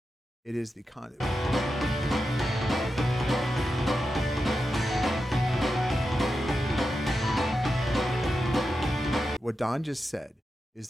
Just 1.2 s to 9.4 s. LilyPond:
<<
  \new Staff \with { instrumentName = "Lead electric guitar" } { \time 4/4 \key b \dorian \tempo 4 = 205 b'4 d''8 d''4 r4. | r4 e''8 b'4. d''8 b'8~ | b'4 d''8 d''4 r4. | r8 fis''8 e''8 b'8 fis''8 e''8 b'8 fis''8 |
e''8 b'8 gis'2 r4 | r8 b''8 a''8 fis''8 e''8 d''8 b'8 a'8 | fis'8 eis'8 e'8 d'2~ d'8 | }
  \new Staff \with { instrumentName = "Distorted electric guitar" } { \clef bass \time 4/4 \key b \dorian <e, b, e>4 <e, b, e>4 <d a d'>4 <d a d'>4 | <a, e a>4 <a, e a>8 r8 <b, fis b>4 <b, fis b>4 | <e, b, e>4 <e, b, e>4 <d a d'>4 <d a d'>4 | <a, e a>4 <a, e a>8 r8 <b, fis b>4 <b, fis b>4 |
<e, b, e>4 <e, b, e>4 <d a d'>4 <d a d'>4 | <a, e a>4 <a, e a>8 r8 <b, fis b>4 <b, fis b>4 | <e, b, e>4 <e, b, e>4 <d a d'>4 <d a d'>4 | }
  \new Staff \with { instrumentName = "Picked electric bass" } { \clef bass \time 4/4 \key b \dorian e,,8 e,,8 b,,8 cis,8 d,8 d,8 d,8 b,,8 | a,,8 a,,8 e,8 b,,8 b,8 b,,8 b,,8 b,,8 | e,,8 e,,8 b,,8 cis,8 d,8 d,8 d,8 b,,8 | a,,8 a,,8 e,8 b,,8 b,8 b,,8 b,,8 b,,8 |
e,,8 e,,8 b,,8 cis,8 d,8 d,8 d,8 d,8 | a,,8 a,,8 e,8 b,,8 b,8 b,,8 b,,8 b,,8 | e,,8 e,,8 b,,8 e,,8 d,8 d,8 d,8 d,8 | }
  \new DrumStaff \with { instrumentName = "Drums" } \drummode { \time 4/4 <hho bd>8. bd16 <hho sn>4 <hho bd>8. bd16 <hho sn>4 | <cymc bd>8. bd16 <hho sn>4 <hho bd>8. bd16 <hho sn>4 | <hho bd>8. bd16 <hho sn>4 <hho bd>8. bd16 <hho sn>4 | <cymc bd>8. bd16 <hho sn>4 <hho bd>8. bd16 <hho sn>4 |
<hho bd>8. bd16 <hho sn>4 <hho bd>8. bd16 <hho sn>4 | <cymc bd>8. bd16 <hho sn>4 <hho bd>8. bd16 <hho sn>4 | <hho bd>8. bd16 <hho sn>4 <hho bd>8. bd16 <hho sn>4 | }
>>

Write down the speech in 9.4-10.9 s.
What Don just said is